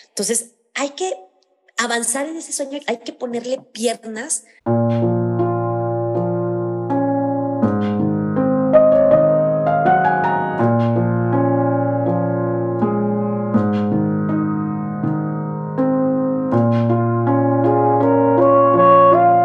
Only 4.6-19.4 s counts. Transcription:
<<
  \new Staff \with { instrumentName = "Flugelhorn" } { \time 4/4 \key bes \minor \tempo 4 = 81 r1 | r1 | r1 | r1 |
r4. aes'8 bes'8 des''8 des''8 f''8 | }
  \new Staff \with { instrumentName = "Felt piano" } { \time 4/4 \key bes \minor r1 | r4. ees''16 des''16 ees''8. f''16 ges''16 aes''16 bes''8 | r1 | r1 |
r1 | }
  \new Staff \with { instrumentName = "Felt piano" } { \clef bass \time 4/4 \key bes \minor bes,8 f8 f'4 f4 des'4 | aes,8 ees8 c'4 ees4 ges4 | bes,8 f8 des'4 f4 aes4 | aes,8 ees8 ees'4 ees4 c'4 |
bes,8 f'8 des'8 f'8 des'8 f'8 f8 f'8 | }
>>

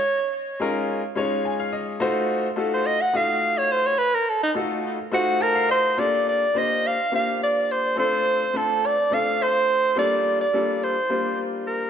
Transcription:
<<
  \new Staff \with { instrumentName = "Soprano saxophone" } { \time 7/8 \key f \phrygian \tempo 4 = 106 des''8 r2. | r4 r16 c''16 ees''16 ges''16 f''8. des''16 c''16 des''16 | ces''16 bes'16 a'16 ees'16 r4 ges'8 bes'8 c''8 | \key g \minor d''8 d''8 ees''8 f''8 f''8 d''8 c''8 |
c''4 a'8 d''8 f''8 c''4 | d''8. d''8. c''4 r8 bes'8 | }
  \new Staff \with { instrumentName = "Grand piano" } { \time 7/8 \key f \phrygian << { r2 r8 aes''16 f''16 ees''8 | r2. r8 | r2 r8 a''16 f''16 ees''8 | \key g \minor r2. r8 |
r2. r8 | r2. r8 | } \\ { r4 <aes des' ees' f' bes'>8 r8 <aes des' ees' f' des''>4. | <a ees' f' ges' c''>4 <a ees' f' ges' a'>8 r8 <a ees' f' ges' ees''>4. | r4 <a ees' f' ges' a'>8 r8 <a ees' f' ges' c''>4. | <bes d' f' g' a'>4 <bes d' f' g' c''>8 r8 <bes d' f' g' c''>4. |
<a c' d' f' a'>4 <a c' d' f' c''>8 r8 <a c' d' f' a'>4. | <g bes d' f' a'>4 <g bes d' f' a'>8 r8 <g bes d' f' c''>4. | } >> }
>>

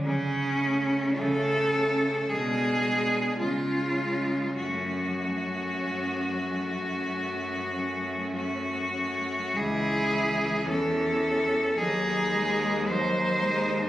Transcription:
<<
  \new Staff \with { instrumentName = "Cello" } { \time 4/4 \key fis \minor \tempo 4 = 53 cis'4 a'4 gis'4 eis'4 | fis'2. fis'4 | \key cis \minor gis'4 a'4 gis'4 bis'4 | }
  \new Staff \with { instrumentName = "Cello" } { \time 4/4 \key fis \minor r8 cis'4 cis'8 d'8 d'8 cis'8 cis'8 | cis'8 cis'4 cis'4 cis'4 cis'8 | \key cis \minor e'4 cis'4 dis'4 dis'4 | }
  \new Staff \with { instrumentName = "Cello" } { \clef bass \time 4/4 \key fis \minor r8 a4 a8 gis8 gis8 gis8 gis8 | a8 a4 a4 a4 a8 | \key cis \minor e2 fis8 gis8 fis8 gis8 | }
  \new Staff \with { instrumentName = "Cello" } { \clef bass \time 4/4 \key fis \minor cis4 cis4 b,4 cis4 | fis,4 fis,4 fis,4 fis,4 | \key cis \minor cis,4 e,4 dis,2 | }
>>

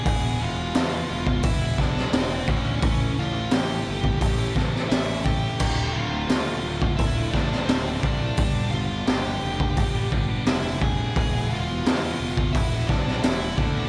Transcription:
<<
  \new Staff \with { instrumentName = "Lead electric guitar" } { \time 4/4 \key e \phrygian \tempo 4 = 86 <gis' gis''>8 <f' f''>4. <e' e''>8 <d' d''>8 <c' c''>8 <cis' cis''>8~ | <cis' cis''>8 <f' f''>8 <g' g''>4. r8 <e' e''>8 <g' g''>8~ | <g' g''>8 <f' f''>4. <e' e''>8 <d' d''>8 <c' c''>8 <d' d''>8~ | <d' d''>8 <f' f''>8 <g' g''>4. r8 <e' e''>8 <gis' gis''>8~ |
<gis' gis''>8 <f' f''>4. <e' e''>8 <d' d''>8 <e' e''>8 <d' d''>8 | }
  \new Staff \with { instrumentName = "Distorted electric guitar" } { \time 4/4 \key e \phrygian <e, b, e gis b e'>8 <e gis b e'>16 <e gis b e'>16 <e, b, e gis b e'>16 <e gis b e'>16 <e gis b e'>8. <e gis b e'>16 <e gis b e'>16 <e gis b e'>16 <e, b, e gis b e'>8 <e gis b e'>16 <e gis b e'>16 | <a, e a cis' e' a'>8 <a cis' e' a'>16 <a cis' e' a'>16 <a, e a cis' e' a'>16 <a cis' e' a'>16 <a cis' e' a'>8. <a cis' e' a'>16 <a cis' e' a'>16 <a cis' e' a'>16 <a, e a cis' e' a'>8 <a cis' e' a'>16 <a cis' e' a'>16 | <d, a, d a f'>8 <a, d a f'>16 <d a f'>16 <d, a, d a f'>16 <d a f'>16 <a, d a f'>8. <d a f'>16 <a, d a f'>16 <d a f'>16 <d, a, d a f'>8 <a, d a f'>16 <d a f'>16 | <g, d g b d' g'>8 <g b d' g'>16 <g b d' g'>16 <g, d g b d' g'>16 <g b d' g'>16 <g b d' g'>8. <g b d' g'>16 <g b d' g'>16 <g b d' g'>16 <g, d g b d' g'>8 <g b d' g'>16 <g b d' g'>16 |
<e, b, e gis b e'>8 <e gis b e'>16 <e gis b e'>16 <e, b, e gis b e'>16 <e gis b e'>16 <e gis b e'>8. <e gis b e'>16 <e gis b e'>16 <e gis b e'>16 <e, b, e gis b e'>8 <e gis b e'>16 <e gis b e'>16 | }
  \new Staff \with { instrumentName = "Distorted electric guitar" } { \time 4/4 \key e \phrygian <e, b, e gis b e'>4 <e, b, e gis b e'>8 <e gis b e'>8. <e gis b e'>16 <e gis b e'>16 <e gis b e'>16 <e, b, e gis b e'>8 <e gis b e'>16 <e gis b e'>16 | <a, e a cis' e' a'>4 <a, e a cis' e' a'>8 <a cis' e' a'>8. <a cis' e' a'>16 <a cis' e' a'>16 <a cis' e' a'>16 <a, e a cis' e' a'>8 <a cis' e' a'>16 <a cis' e' a'>16 | <d, a, d a f'>4 <d, a, d a f'>8 <a, d a f'>8. <d a f'>16 <a, d a f'>16 <d a f'>16 <d, a, d a f'>8 <a, d a f'>16 <d a f'>16 | <g, d g b d' g'>4 <g, d g b d' g'>8 <g b d' g'>8. <g b d' g'>16 <g b d' g'>16 <g b d' g'>16 <g, d g b d' g'>8 <g b d' g'>16 <g b d' g'>16 |
<e, b, e gis b e'>4 <e, b, e gis b e'>8 <e gis b e'>8. <e gis b e'>16 <e gis b e'>16 <e gis b e'>16 <e, b, e gis b e'>8 <e gis b e'>16 <e gis b e'>16 | }
  \new Staff \with { instrumentName = "Picked electric bass" } { \clef bass \time 4/4 \key e \phrygian e,,8 e,,8 e,8 e,,8 e,,8 b,,8 e,,8 d,8 | a,,8 a,,8 a,,8 g,,8 a,,8 a,,8 a,,4 | d,,8 d,,8 d,8 d,,8 d,,8 a,,8 d,,8 c,8 | g,,8 g,,8 g,,8 f,,8 g,,8 g,,8 f,,4 |
e,,8 e,,8 e,8 e,,8 e,,8 b,,8 e,,8 d,8 | }
  \new DrumStaff \with { instrumentName = "Drums" } \drummode { \time 4/4 <hho bd>4 <hho sn>8. bd16 <hho bd>8 <bd sn>16 sn16 <hho sn>8 bd8 | <hho bd>4 <hho sn>8. bd16 <hho bd>8 <bd sn>16 sn16 <hho sn>8 bd8 | <cymc bd>4 <hho sn>8. bd16 <hho bd>8 <bd sn>16 sn16 <hho sn>8 bd8 | <hho bd>4 <hho sn>8. bd16 <hho bd>8 bd8 <hho sn>8 bd8 |
<hho bd>4 <hho sn>8. bd16 <hho bd>8 <bd sn>16 sn16 <hho sn>8 bd8 | }
>>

